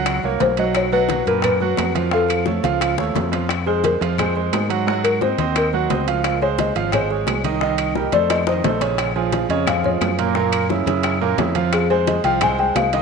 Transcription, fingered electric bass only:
0.00 0.21 C#2 loud
0.23 0.40 C2 medium
0.41 1.21 B1 medium
1.27 1.75 F#2 medium
1.78 2.58 F2 loud
2.64 2.96 C#2 loud
2.98 3.14 D#2 medium
3.15 3.95 F2 loud
4.01 4.49 F2 loud
4.53 5.33 G#2 medium
5.38 5.86 D#2 medium
5.90 6.70 C#2 medium
6.75 7.24 G#1 medium
7.27 8.07 C2 medium
8.12 8.61 F2 medium
8.63 9.44 A#1 medium
9.49 9.98 F2 loud
10.01 10.81 F#2 loud
10.86 11.35 F#2 loud
11.38 12.18 F2 loud
12.24 12.72 C2 medium
12.75 13.01 C2 loud

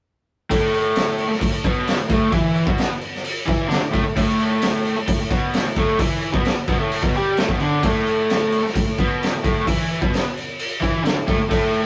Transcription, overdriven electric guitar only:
0.50 1.29 A2 medium
0.50 1.30 A3 loud
1.30 muted overdriven electric guitar stroke medium
1.41 1.50 A2 medium
1.51 1.64 A2 medium
1.65 1.98 B2 medium
1.65 1.99 B3 loud
1.99 2.08 A2 medium
2.09 2.31 A2 medium
2.09 2.32 A3 loud
2.31 2.66 E3 loud
2.31 2.67 E4 loud
2.67 2.90 B2 medium
2.67 2.90 B3 loud
2.90 muted overdriven electric guitar stroke medium
3.46 3.67 E3 medium
3.46 3.69 E4 loud
3.68 3.80 D3 medium
3.68 3.81 D4 loud
3.80 3.90 A2 medium
3.91 4.03 A2 medium
3.91 4.04 A3 loud
4.05 4.15 A2 medium
4.16 4.96 A2 loud
4.16 4.96 A3 loud
4.98 muted overdriven electric guitar stroke medium
5.08 5.18 A2 medium
5.19 5.30 A2 medium
5.30 5.64 B2 loud
5.30 5.65 B3 loud
5.65 5.75 A2 medium
5.76 5.99 A2 medium
5.76 6.00 A3 loud
6.00 6.33 E3 medium
6.00 6.34 E4 loud
6.33 6.56 B2 medium
6.33 6.57 B3 medium
6.57 muted overdriven electric guitar stroke medium
6.68 6.78 B2 loud
6.68 6.79 B3 loud
6.78 7.02 A2 loud
6.78 7.02 A3 loud
7.02 7.13 B2 medium
7.02 7.14 B3 medium
7.15 7.37 G3 medium
7.15 7.38 G4 loud
7.38 7.48 A2 medium
7.38 7.49 A3 loud
7.48 7.60 B2 medium
7.48 7.60 B3 loud
7.60 7.83 D3 medium
7.60 7.83 D4 loud
7.83 8.63 A2 medium
7.83 8.64 A3 loud
8.64 muted overdriven electric guitar stroke medium
8.76 8.85 A2 medium
8.86 8.98 A2 medium
8.99 9.32 B2 medium
8.99 9.33 B3 loud
9.32 9.42 A2 medium
9.43 9.66 A2 medium
9.43 9.67 A3 loud
9.66 10.01 E3 medium
9.66 10.01 E4 loud
10.01 10.23 B2 medium
10.01 10.25 B3 medium
10.24 muted overdriven electric guitar stroke medium
10.80 11.03 E3 medium
10.80 11.04 E4 loud
11.04 11.15 D3 loud
11.04 11.16 D4 loud
11.16 11.27 A2 medium
11.28 11.37 A2 medium
11.28 11.40 A3 loud
11.38 11.48 A2 medium
11.49 11.85 A2 medium
11.49 11.85 A3 loud

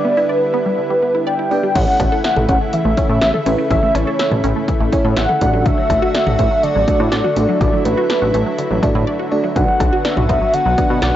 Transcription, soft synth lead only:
0.00 0.29 D5 loud
0.29 1.23 B4 medium
1.27 1.77 G5 loud
1.75 2.75 F#5 loud
2.73 3.70 E5 loud
3.71 3.96 E5 loud
3.95 4.68 C#5 medium
5.17 5.67 F#5 loud
5.65 6.64 E5 loud
6.63 7.60 D5 loud
7.60 7.83 D5 loud
7.85 8.54 B4 medium
9.56 10.06 F#5 loud
10.05 10.55 E5 medium
10.54 11.16 F#5 loud

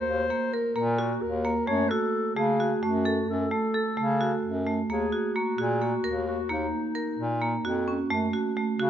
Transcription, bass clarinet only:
0.07 0.26 D#2 medium
0.77 1.13 A#2 medium
1.22 1.58 D#2 medium
1.68 1.86 F#2 medium
2.37 2.73 C#3 medium
2.83 3.19 F#2 medium
3.28 3.46 F#2 medium
3.98 4.34 C#3 medium
4.44 4.80 F#2 medium
4.89 5.07 D#2 medium
5.57 5.94 A#2 medium
6.03 6.40 D#2 medium
6.49 6.67 D#2 medium
7.18 7.55 A#2 medium
7.64 8.00 F2 medium
8.10 8.28 F#2 medium
8.79 8.89 C#3 medium

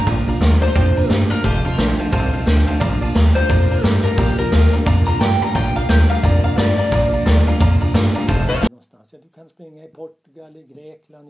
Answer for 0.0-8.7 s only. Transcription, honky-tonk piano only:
0.06 0.19 D5 medium
0.06 0.19 F5 medium
0.06 0.20 A#5 loud
0.28 0.36 D5 medium
0.28 0.36 F5 medium
0.28 0.37 A#5 medium
0.41 0.54 D5 medium
0.41 0.54 F5 medium
0.41 0.54 C6 medium
0.61 0.70 D5 medium
0.61 0.70 F5 medium
0.61 0.71 A#5 medium
0.75 0.88 D5 loud
0.75 0.88 F5 medium
0.75 0.89 G5 loud
0.97 1.05 D5 medium
0.97 1.05 F5 medium
0.97 1.05 A#5 medium
1.09 1.22 D5 medium
1.09 1.22 F5 medium
1.09 1.23 A#5 medium
1.30 1.39 D5 medium
1.30 1.39 F5 medium
1.30 1.39 A#5 medium
1.44 1.57 C5 medium
1.44 1.57 F5 medium
1.44 1.57 A5 loud
1.65 1.73 C5 medium
1.65 1.73 F5 medium
1.65 1.73 A5 medium
1.78 1.91 C5 medium
1.78 1.91 F5 medium
1.78 1.91 A5 medium
1.99 2.07 C5 medium
1.99 2.07 F5 medium
1.99 2.08 A5 medium
2.12 2.25 C5 loud
2.12 2.25 F5 loud
2.12 2.25 A5 loud
2.33 2.42 C5 loud
2.33 2.42 F5 medium
2.33 2.42 A5 loud
2.46 2.59 C5 medium
2.46 2.59 F5 medium
2.46 2.59 A5 medium
2.67 2.75 C5 medium
2.67 2.76 F5 medium
2.67 2.76 A5 medium
2.80 2.93 D5 loud
2.80 2.93 F5 loud
2.80 2.94 A#5 loud
3.01 3.10 D5 medium
3.01 3.10 F5 medium
3.01 3.10 A5 loud
3.15 3.28 D5 medium
3.15 3.28 F5 medium
3.15 3.28 A#5 loud
3.35 3.44 D5 medium
3.35 3.44 F5 medium
3.35 3.44 A#5 medium
3.49 3.62 D5 loud
3.49 3.62 F5 loud
3.49 3.62 A#5 loud
3.70 3.79 D5 medium
3.70 3.79 F5 medium
3.70 3.79 A#5 medium
3.84 3.96 D5 medium
3.84 3.96 F5 medium
3.84 3.97 A#5 medium
4.05 4.13 D5 medium
4.05 4.13 F5 medium
4.05 4.13 A#5 medium
4.18 4.30 D5 loud
4.18 4.31 F5 loud
4.18 4.31 A#5 loud
4.38 4.47 D5 medium
4.38 4.47 F5 medium
4.38 4.47 A#5 medium
4.52 4.65 D5 medium
4.52 4.65 F5 medium
4.52 4.65 A5 medium
4.72 4.81 D5 medium
4.72 4.81 F5 medium
4.72 4.81 A#5 medium
4.86 4.99 D5 loud
4.86 4.99 F5 loud
4.86 4.99 A#5 loud
5.07 5.15 D5 medium
5.07 5.16 F5 medium
5.07 5.16 A#5 medium
5.21 5.33 D5 medium
5.21 5.33 F5 medium
5.21 5.34 A#5 medium
5.42 5.50 D5 medium
5.42 5.50 F5 medium
5.42 5.50 A#5 medium
5.55 5.68 D5 loud
5.55 5.68 F5 medium
5.55 5.68 A#5 loud
5.76 5.84 D5 medium
5.76 5.84 F5 medium
5.76 5.84 A#5 medium
5.89 6.02 D5 medium
5.89 6.02 F5 medium
5.89 6.02 A#5 medium
6.10 6.18 D5 medium
6.10 6.19 F5 medium
6.10 6.19 A#5 medium
6.24 6.36 D5 loud
6.24 6.36 F5 medium
6.24 6.37 A#5 loud
6.45 6.53 D5 medium
6.45 6.53 F5 medium
6.45 6.53 A#5 medium
6.58 6.70 D5 medium
6.58 6.70 F5 medium
6.58 6.71 A#5 medium
6.78 6.86 D5 medium
6.78 6.87 F5 medium
6.78 6.87 A#5 medium
6.92 7.04 D5 loud
6.92 7.05 F5 medium
6.92 7.05 A#5 loud
7.13 7.21 D5 medium
7.13 7.21 F5 medium
7.13 7.21 A#5 medium
7.26 7.39 D5 medium
7.26 7.39 F5 medium
7.26 7.39 A#5 medium
7.47 7.55 D5 medium
7.47 7.55 F5 medium
7.47 7.56 A#5 loud
7.60 7.73 D5 loud
7.60 7.73 F5 loud
7.60 7.73 A#5 loud
7.81 7.89 D5 medium
7.81 7.89 F5 medium
7.81 7.90 A#5 loud
7.94 8.07 D5 medium
7.94 8.07 F5 medium
7.94 8.07 A#5 medium
8.15 8.23 D5 loud
8.15 8.23 F5 medium
8.15 8.24 A#5 loud
8.28 8.41 C5 loud
8.28 8.41 F5 loud
8.28 8.41 A5 loud
8.49 8.57 C5 medium
8.49 8.57 F5 medium
8.49 8.58 A5 medium
8.62 8.67 C5 medium
8.62 8.67 F5 medium
8.62 8.67 A5 medium

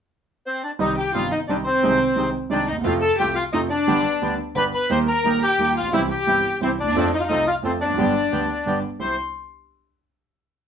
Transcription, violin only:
0.80 0.96 D#4 medium
0.98 1.14 G4 medium
1.15 1.31 F4 medium
1.32 1.40 D#4 medium
1.50 1.57 D4 medium
1.66 2.30 C4 medium
2.51 2.67 D4 medium
2.67 2.75 D#4 medium
2.84 2.92 F4 medium
3.00 3.17 A4 medium
3.18 3.35 G4 medium
3.35 3.43 F4 medium
3.53 3.61 D#4 medium
3.70 4.34 D4 medium
4.55 4.63 B4 medium
4.74 4.89 B4 medium
4.90 4.98 C5 medium
5.07 5.39 A#4 medium
5.43 5.74 G4 medium
5.75 5.92 F4 medium
5.93 6.01 E4 medium
6.10 6.58 G4 medium
6.62 6.70 C4 medium
6.80 7.11 D4 medium
7.14 7.19 D#4 medium
7.19 7.26 F4 medium
7.27 7.45 D#4 medium
7.47 7.55 F4 medium
7.66 7.73 C4 medium
7.81 8.80 D4 medium
9.01 9.16 C6 medium

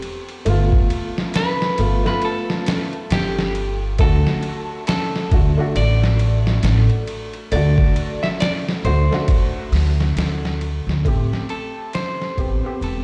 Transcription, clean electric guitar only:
1.36 2.06 B4 medium
2.07 2.24 B4 medium
2.25 3.12 A4 medium
3.12 3.78 G4 medium
4.01 4.87 A4 loud
4.88 5.76 A4 loud
5.77 7.04 D5 medium
7.53 8.22 D5 loud
8.23 8.28 E5 loud
8.41 8.52 D5 loud
8.85 9.69 C5 medium
11.50 11.94 A4 medium
11.95 12.83 C5 loud
12.84 13.03 A4 medium

